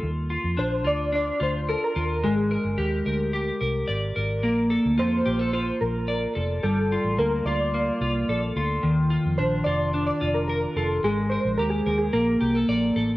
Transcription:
<<
  \new Staff \with { instrumentName = "Synth keys" } { \time 4/4 \key ees \lydian \tempo 4 = 109 r4 c''8 d''8 d''8 c''8 a'16 bes'8. | aes'4 r2. | r4 c''4 c''8 bes'4 r8 | a'4 bes'8 d''2 r8 |
r4 c''8 d''8. d''8 bes'16 bes'8 a'8 | aes'8 c''8 bes'16 aes'8 aes'16 bes'4 r4 | }
  \new Staff \with { instrumentName = "Clean electric guitar" } { \time 4/4 \key ees \lydian r8 f'8 d'8 f'8 d'8 f'8 bes'8 f'8 | aes8 bes'8 g'8 bes'8 g'8 bes'8 d''8 bes'8 | bes8 a'8 f'8 g'16 a'16 f'4 d''8 a'8 | g8 f'8 bes8 f'8 bes8 f'8 a'8 f'8 |
ees8 f'8 d'8 f'8 d'8 f'8 bes'8 f'8 | aes8 bes'8 g'8 bes'8 bes8 g'16 a'16 d''8 a'8 | }
  \new Staff \with { instrumentName = "Fingered electric bass" } { \clef bass \time 4/4 \key ees \lydian ees,8. f,16 bes,,8 d,4 d,8. r16 ees,8 | aes,,8. g,,16 ees,8 d,4 c,8 aes,,8 aes,,8 | bes,,8. d,16 f,8 bes,,4 bes,,4 f,,8 | g,,8. a,,16 d,8 d,4 c,8 bes,,8 d,8 |
ees,8. f,16 bes,,8 f,,4 f,,4 f,,8 | aes,,8. bes,,16 ees,8 ees,8 bes,,8 c,8 bes,,8 a,,8 | }
>>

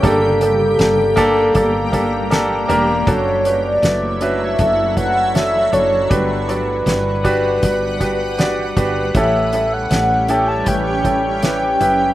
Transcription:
<<
  \new Staff \with { instrumentName = "Soft synth lead" } { \time 4/4 \key g \lydian \tempo 4 = 79 a'2.~ a'8 r8 | cis''8. d''8. e''4 fis''8 e''8 cis''8 | b'2.~ b'8 r8 | e''8. fis''8. g''16 a''16 g''4 g''4 | }
  \new Staff \with { instrumentName = "Grand piano" } { \time 4/4 \key g \lydian <bes d' g' a'>8 <bes d' g' a'>8 <bes d' g' a'>8 <bes d' g' a'>8 <bes d' g' a'>8 <bes d' g' a'>8 <bes d' g' a'>8 <bes d' g' bes'>8 | <cis' d' fis' a'>8 <cis' d' fis' b'>8 <a d' fis' b'>8 <cis' d' fis' b'>8 <cis' d' fis' a'>8 <cis' d' fis' b'>8 <cis' d' fis' a'>8 <cis' d' fis' a'>8 | <d' fis' g' b'>8 <d' fis' g' d''>8 <d' fis' g' b'>8 <d' fis' g' b'>8 <d' fis' g' b'>8 <d' fis' g' b'>8 <d' fis' g' d''>8 <d' fis' g' b'>8 | <cis' e' g' a'>8 <cis' e' g' a'>8 <cis' e' g' a'>8 <cis' e' g' a'>8 <cis' e' g' b'>8 <cis' e' g' a'>8 <cis' e' g' b'>8 <cis' e' g' b'>8 | }
  \new Staff \with { instrumentName = "Grand piano" } { \clef bass \time 4/4 \key g \lydian <g, d>4. r2 r8 | fis4. r2 r8 | <g, d>4. r2 r8 | <a, e>4. r2 r8 | }
  \new Staff \with { instrumentName = "Ambient pad" } { \time 4/4 \key g \lydian <g bes g'>1 | <fis a e'>1 | <g b' fis''>1 | <g cis' g'>1 | }
  \new Staff \with { instrumentName = "Fretless electric bass" } { \clef bass \time 4/4 \key g \lydian g,,4 g,,4 g,,4. e,,8 | fis,,4 fis,,4 fis,,4. fis,,8 | g,,4 g,,4 g,,4. g,,8 | a,,4 a,,4 a,,4. fis,,8 | }
  \new DrumStaff \with { instrumentName = "Drums" } \drummode { \time 4/4 <hh bd>8 hh8 <hh sn>8 <hh bd>8 <hh bd>8 <hh bd>8 <hh sn>8 hh8 | <hh bd>8 hh8 <hh sn>8 hh8 <hh bd>8 <hh bd>8 <hh sn>8 hh8 | <hh bd>8 hh8 <hh sn>8 <hh bd>8 <hh bd>8 <hh bd>8 <hh sn>8 <hh bd>8 | <hh bd>8 hh8 <hh sn>8 hh8 <hh bd>8 <hh bd>8 <hh sn>8 hh8 | }
>>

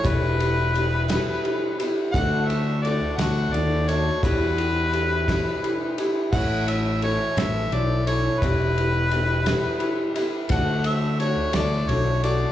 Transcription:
<<
  \new Staff \with { instrumentName = "Harmonica" } { \time 6/8 \key e \dorian \tempo 4. = 57 b'2~ b'8 r8 | fis''8 e''8 d''8 fis''8 d''8 cis''8 | b'2~ b'8 r8 | fis''8 e''8 cis''8 e''8 d''8 cis''8 |
b'2~ b'8 r8 | fis''8 e''8 cis''8 d''8 cis''8 d''8 | }
  \new Staff \with { instrumentName = "Upright piano" } { \time 6/8 \key e \dorian <e' g' b'>8 <e' g' b'>8 <e' g' b'>8 r8 <e' g' b'>8 <e' g' b'>8 | <d' fis' a'>8 <d' fis' a'>8 <d' fis' a'>8 r8 <d' fis' a'>8 <d' fis' a'>8 | <e' g' b'>8 <e' g' b'>8 <e' g' b'>8 r8 <e' g' b'>8 <e' g' b'>8 | <e' a' cis''>8 <e' a' cis''>8 <e' a' b'>8 r8 <e' a' cis''>8 <e' a' cis''>8 |
<e' g' b'>8 <e' g' b'>8 <e' g' b'>8 r8 <e' g' b' b''>8 <e' g' b' e''>8 | <d' fis' a'>8 <d' fis' a'>8 <d' fis' a'>8 r8 <d' fis' a'>8 <d' fis' a'>8 | }
  \new Staff \with { instrumentName = "Steel-string acoustic guitar" } { \time 6/8 \key e \dorian <e, b, e g b e'>4 <e g b e'>8 <e, b, e g b e'>4 <e g b e'>8 | <d a d' fis'>4 <d a d' fis'>8 <d a d' fis'>4 <a d' fis'>8 | <e, b, e g b e'>4 <e g b e'>8 <e, b, e g b e'>4 <e g b e'>8 | <a, e a cis' e'>4 <e a cis' e'>8 <a, e a e'>4 <a cis' e'>8 |
<e, b, e g b e'>4 <e g b e'>8 <e, b, e g b e'>4 <e g b e'>8 | <d a d' fis'>4 <d a d' fis'>8 <d a d' fis'>4 <a d' fis'>8 | }
  \new Staff \with { instrumentName = "Fingered electric bass" } { \clef bass \time 6/8 \key e \dorian e,,2 r4 | d,4. d,8 dis,4 | e,2 r4 | a,,4. a,,8 b,,4 |
e,,2 r4 | d,4. d,8 b,,4 | }
  \new DrumStaff \with { instrumentName = "Drums" } \drummode { \time 6/8 <bd cymr>8 cymr8 cymr8 <cymr sn>8 cymr8 cymr8 | <bd cymr>8 cymr8 cymr8 <cymr sn>8 cymr8 cymr8 | <bd cymr>8 cymr8 cymr8 <bd cymr sn>8 cymr8 cymr8 | <cymc bd>8 cymr8 cymr8 <cymr sn>8 cymr8 cymr8 |
<bd cymr>8 cymr8 cymr8 <cymr sn>8 cymr8 cymr8 | <bd cymr>8 cymr8 cymr8 <cymr sn>8 cymr8 cymr8 | }
>>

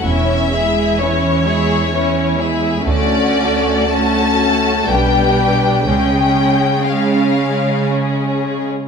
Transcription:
<<
  \new Staff \with { instrumentName = "Violin section" } { \time 3/4 \key cis \phrygian \tempo 4 = 61 e''4 cis''4. r8 | d''4 a''4 g''4 | g''4 eis''4 r4 | }
  \new Staff \with { instrumentName = "Violin section" } { \time 3/4 \key cis \phrygian <e' cis''>8 <gis' e''>8 <e' cis''>8 <gis' e''>8 <e' cis''>8 <gis' e''>8 | <fis' a'>4 <fis' a'>4 <g' b'>4 | <cis' gis'>4 <cis' gis'>2 | }
  \new Staff \with { instrumentName = "Viola section" } { \time 3/4 \key cis \phrygian <e cis'>8 <gis e'>8 <e cis'>8 <gis e'>8 <e cis'>8 <gis e'>8 | <a cis'>4 <a cis'>4 <g d'>4 | <gis cis'>4 <gis cis'>2 | }
  \new Staff \with { instrumentName = "Cello section" } { \clef bass \time 3/4 \key cis \phrygian e,2. | d,2 b,4 | cis2. | }
  \new Staff \with { instrumentName = "Double bass section" } { \clef bass \time 3/4 \key cis \phrygian e,,4 r2 | d,4 r4 b,,4 | cis,4 r2 | }
>>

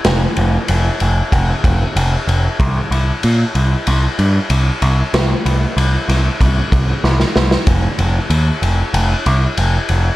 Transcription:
<<
  \new Staff \with { instrumentName = "Picked electric bass" } { \clef bass \time 4/4 \key c \dorian \tempo 4 = 94 f,,8 f,,8 f,,8 f,,8 f,,8 f,,8 f,,8 f,,8 | c,8 c,8 bes,8 c,8 c,8 g,8 c,8 c,8 | c,8 c,8 c,8 c,8 c,8 c,8 c,8 c,8 | f,,8 f,,8 ees,8 f,,8 f,,8 c,8 f,,8 f,,8 | }
  \new DrumStaff \with { instrumentName = "Drums" } \drummode { \time 4/4 <cymr sn>8 cymr8 cymr8 cymr8 <bd cymr>8 <bd cymr>8 cymr8 cymr8 | <bd cymr>8 cymr8 cymr8 cymr8 cymr8 cymr8 cymr8 cymr8 | <cymr sn>8 cymr8 cymr8 <cymr sn>8 <bd cymr>8 <bd cymr>8 sn16 sn16 sn16 sn16 | <bd cymr>8 cymr8 cymr8 cymr8 cymr8 cymr8 cymr8 cymr8 | }
>>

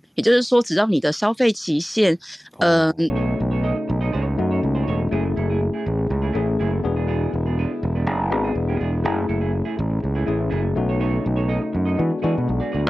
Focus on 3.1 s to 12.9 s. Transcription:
<<
  \new Staff \with { instrumentName = "Clean electric guitar" } { \time 4/4 \key fis \minor \tempo 4 = 122 <dis' a' cis''>8 r16 <dis' a' cis''>16 <dis' a' dis''>8 r16 <dis' a' dis''>16 <dis' a' cis''>8 r16 <dis' a' cis''>16 r16 <dis' a' cis''>16 <dis' a' cis''>16 r16 | <a e' gis'>8 <a e' a'>16 <a e' gis'>16 r16 <a e' gis'>8 r8 <a e' gis'>16 <a e' gis'>16 r16 <a e' gis'>8 r16 <b d' gis'>16 | <b d' gis'>8 r16 <b d' gis'>16 <b d' b'>8 r16 <b d' b'>16 <b d' gis'>8 r16 <b d' gis'>16 r16 <b d' gis'>16 <b d' gis'>16 r16 | <a e' gis'>8 <a e' a'>16 <a e' gis'>16 r16 <a e' gis'>8 r8 <a e' gis'>16 <a e' gis'>16 r16 <a e' gis'>8 r16 <dis' a' cis''>16 |
<dis' a' cis''>8 r16 <dis' a' cis''>16 <dis' a' dis''>8 r16 <dis' a' dis''>16 r8 <fis' gis' d''>8 r16 <fis' gis' d''>16 <fis' gis' d''>16 r16 | }
  \new Staff \with { instrumentName = "Tine electric piano" } { \time 4/4 \key fis \minor <a cis' dis' fis'>4 r4. <a cis' dis' fis'>4 r8 | <a cis' e' gis'>4. r4 <a cis' e' gis'>4 <b d' fis' gis'>8~ | <b d' fis' gis'>4 r4. <b d' fis' gis'>4 r8 | <a cis' e' gis'>4. r4 <a cis' e' gis'>4 <a cis' dis' fis'>8~ |
<a cis' dis' fis'>4 r4 <gis b d' fis'>8 <gis b d' fis'>4 r8 | }
  \new Staff \with { instrumentName = "French horn section" } { \clef bass \time 4/4 \key fis \minor << { dis'1 | e'1~ | e'1~ | e'2.~ e'8 dis'8~ |
dis'2 fis'2 | } \\ { <cis a>1 | <a, gis'>2.~ <a, gis'>8 <d gis>8~ | <d gis>1 | <a, gis'>2.~ <a, gis'>8 <cis a>8~ |
<cis a>2 <d gis>2 | } >> }
  \new Staff \with { instrumentName = "Fingered electric bass" } { \clef bass \time 4/4 \key fis \minor b,,8 b,,8. r16 b,,8 cis,8 fis,8 cis,8 e,,8 | fis,,8 fis,,8. r16 a,,8 cis,8 a,,8 fis,,8 e,,8~ | e,,8 e,,8. r16 e,,8 fis,,8 gis,,8 e,,8 e,,8 | fis,,8 fis,,8. r16 a,,8 cis,8 a,,8 fis,,8 b,,8~ |
b,,8 b,,8. r16 fis,8 e16 r16 e16 b,16 b,,16 r16 d,16 e,16 | }
>>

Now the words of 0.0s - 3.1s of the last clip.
也就是说，只要你的消费期限，嗯，